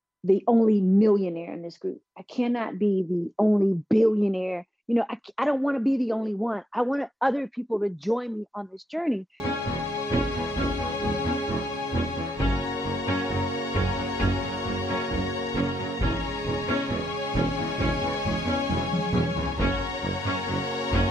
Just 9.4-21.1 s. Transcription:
9.40 9.51 E2 medium
9.40 12.22 C#3 medium
9.40 12.22 G#3 medium
9.40 12.36 C#4 medium
9.40 12.40 G#4 medium
9.40 12.41 G#4 medium
9.40 12.36 C#5 soft
9.40 12.36 C#5 medium
9.40 12.36 G#5 medium
9.40 12.40 G#5 medium
9.44 9.65 C#4 medium
9.66 9.74 E1 soft
9.66 9.76 E1 soft
9.66 9.75 E2 soft
9.66 9.74 E3 soft
10.11 10.21 E1 medium
10.11 10.20 E1 medium
10.11 10.19 E2 medium
10.11 10.33 C#4 medium
10.11 taiko medium
10.35 10.43 E2 soft
10.35 10.44 E3 soft
10.57 10.65 E1 medium
10.57 10.66 E1 medium
10.57 10.65 E2 medium
10.57 10.79 C#4 medium
10.57 taiko medium
10.79 10.87 E2 soft
10.79 10.89 E3 soft
11.01 11.10 E1 medium
11.01 11.11 E1 soft
11.01 11.09 E2 soft
11.01 11.12 G#3 soft
11.01 taiko low soft
11.24 11.32 E2 medium
11.24 11.48 C#4 soft
11.47 11.57 E1 medium
11.47 11.56 E1 soft
11.47 11.55 E2 soft
11.47 11.57 E3 medium
11.47 taiko low medium
11.92 12.01 E1 medium
11.92 12.03 E1 medium
11.92 12.00 E2 medium
11.92 12.16 C#4 medium
12.16 12.24 E2 soft
12.16 12.26 E3 soft
12.38 12.48 F#1 medium
12.38 12.47 F#1 medium
12.38 12.47 F#2 medium
12.38 15.96 C#3 medium
12.38 15.96 A#3 medium
12.38 15.96 C#4 medium
12.38 12.60 C#4 medium
12.38 15.84 C#4 medium
12.38 15.84 F#4 medium
12.38 16.00 A#4 medium
12.38 15.96 C#5 medium
12.38 15.97 C#5 soft
12.38 16.00 F#5 medium
12.38 16.87 A#5 medium
12.38 taiko medium
12.84 12.93 F#1 soft
12.84 12.92 F#2 soft
12.84 12.93 A#3 soft
13.07 13.15 F#2 medium
13.07 13.28 C#4 medium
13.29 13.38 F#1 soft
13.29 13.39 F#2 soft
13.29 13.38 F#3 soft
13.74 13.84 F#1 medium
13.74 13.83 F#1 medium
13.74 13.84 F#2 medium
13.74 13.96 C#4 medium
13.74 taiko medium
13.98 14.06 F#2 soft
13.98 14.06 F#3 soft
14.20 14.29 F#1 medium
14.20 14.28 F#1 medium
14.20 14.29 F#2 medium
14.20 14.41 C#4 medium
14.20 taiko medium
14.44 14.52 F#2 soft
14.44 14.52 F#3 soft
14.64 14.74 F#1 soft
14.64 14.74 F#1 medium
14.64 14.75 F#2 soft
14.64 14.74 A#3 medium
14.64 taiko low soft
14.89 14.98 F#2 medium
14.89 15.10 C#4 medium
15.10 15.19 F#1 medium
15.10 15.19 F#1 soft
15.10 15.21 F#2 soft
15.10 15.19 F#3 medium
15.10 taiko low medium
15.55 15.63 F#1 medium
15.55 15.64 F#1 medium
15.55 15.65 F#2 medium
15.55 15.77 C#4 medium
15.78 15.88 F#2 soft
15.78 15.86 F#3 soft
16.00 16.09 E1 medium
16.00 16.08 E1 medium
16.00 16.11 E2 medium
16.00 19.43 C#3 medium
16.00 19.43 G#3 medium
16.00 19.55 C#4 medium
16.00 16.22 C#4 medium
16.00 19.59 G#4 medium
16.00 19.55 G#4 medium
16.00 19.55 C#5 medium
16.00 19.56 C#5 medium
16.00 19.59 G#5 medium
16.00 taiko medium
16.45 16.54 E1 soft
16.45 16.53 E1 soft
16.45 16.55 E2 soft
16.45 16.54 G#3 soft
16.68 16.77 E2 medium
16.68 16.89 C#4 medium
16.89 16.99 E1 medium
16.89 16.98 E1 soft
16.89 16.99 E2 medium
16.89 16.98 E3 soft
16.89 19.59 G#5 medium
17.34 17.42 E1 medium
17.34 17.44 E1 medium
17.34 17.45 E2 medium
17.34 17.56 C#4 medium
17.34 taiko medium
17.58 17.67 E2 soft
17.58 17.66 E3 soft
17.79 17.87 E1 medium
17.79 17.89 E1 medium
17.79 17.89 E2 medium
17.79 18.01 C#4 medium
17.79 taiko medium
18.03 18.11 E2 soft
18.03 18.11 E3 medium
18.25 18.34 E1 medium
18.25 18.33 E1 medium
18.25 18.34 E2 medium
18.25 18.34 G#3 soft
18.25 taiko low medium
18.47 18.55 E2 medium
18.47 18.68 C#4 medium
18.69 18.77 E1 medium
18.69 18.78 E1 medium
18.69 18.77 E2 soft
18.69 18.80 E3 medium
18.69 taiko high medium
18.93 taiko high medium
19.13 19.21 E1 medium
19.13 19.23 E1 medium
19.13 19.22 E2 medium
19.13 19.36 C#4 medium
19.13 taiko high medium
19.37 19.45 E2 medium
19.37 19.45 E3 medium
19.37 taiko low medium
19.57 19.66 F#1 medium
19.57 19.67 F#1 medium
19.57 19.66 F#2 medium
19.57 21.10 C#3 medium
19.57 21.10 A#3 medium
19.57 21.10 C#4 medium
19.57 19.81 C#4 medium
19.57 21.10 F#4 medium
19.57 21.10 A#4 medium
19.57 21.10 C#5 medium
19.57 21.10 F#5 medium
19.57 21.10 A#5 medium
19.57 taiko medium
20.03 20.11 F#1 soft
20.03 20.12 F#1 medium
20.03 20.11 F#2 soft
20.03 20.13 A#3 soft
20.25 20.33 F#2 medium
20.25 20.47 C#4 medium
20.48 20.57 F#1 medium
20.48 20.56 F#1 soft
20.48 20.56 F#2 medium
20.48 20.56 F#3 soft
20.93 21.01 F#1 medium
20.93 21.03 F#1 medium
20.93 21.01 F#2 medium
20.93 21.10 C#4 medium
20.93 taiko medium

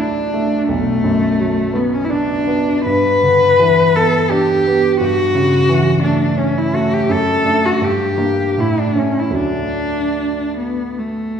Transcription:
0.00 0.65 D2 soft
0.00 0.71 A2 soft
0.00 0.71 F#3 soft
0.00 0.20 A3 soft
0.00 0.55 D4 soft
0.00 0.68 D4 medium
0.34 0.69 A3 soft
0.69 2.82 B1 soft
0.69 1.77 A3 medium
1.04 1.60 F#2 soft
1.40 1.95 F#3 soft
1.73 2.31 B3 soft
1.73 1.95 B3 medium
1.94 2.06 C#4 medium
2.05 2.11 E4 soft
2.10 2.71 D4 medium
2.10 2.85 D4 medium
2.47 2.86 B3 soft
2.85 4.96 G2 soft
2.85 3.98 B4 medium
3.23 3.81 D3 soft
3.59 4.16 E3 soft
3.96 4.52 B3 soft
3.96 4.31 A4 medium
4.30 4.87 D4 medium
4.30 5.00 G4 medium
4.67 5.01 B3 soft
5.01 7.05 G2 soft
5.01 6.01 F#4 medium
5.35 5.89 C#3 soft
5.69 6.23 E3 soft
6.03 6.58 A3 soft
6.03 6.40 D4 medium
6.37 6.94 C#4 soft
6.37 6.60 C#4 medium
6.58 6.77 E4 medium
6.74 7.09 A3 soft
6.74 6.96 F#4 medium
6.94 7.13 G4 medium
7.09 7.79 F#2 soft
7.09 7.67 A4 medium
7.45 7.78 A3 soft
7.45 7.78 D4 soft
7.66 7.86 F#4 medium
7.81 8.54 G2 soft
7.81 8.62 G4 medium
8.18 8.52 A#3 soft
8.18 8.52 D4 soft
8.58 9.33 A2 soft
8.58 8.81 E4 medium
8.80 9.00 D4 medium
8.95 9.31 A3 soft
8.95 9.31 C#4 soft
8.95 9.21 C#4 medium
9.19 9.37 E4 medium
9.30 11.39 D2 soft
9.30 11.39 F#3 soft
9.30 11.39 A3 soft
9.34 11.39 D4 soft
9.34 10.57 D4 medium
10.58 11.00 B3 medium
10.98 11.39 A3 medium

